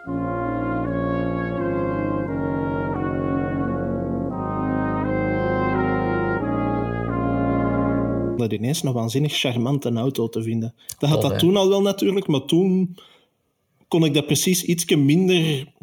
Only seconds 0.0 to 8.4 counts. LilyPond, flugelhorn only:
\new Staff \with { instrumentName = "Flugelhorn" } { \time 3/4 \key bes \minor \tempo 4 = 88 des'4 des'2 | des'4 des'2 | c'4 c'2 | des'8 r8 des'2 | }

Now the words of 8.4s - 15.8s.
dat ineens een waanzinnig charmante auto te vinden. Dat had dat toen al wel natuurlijk, maar toen kon ik dat precies ietsje minder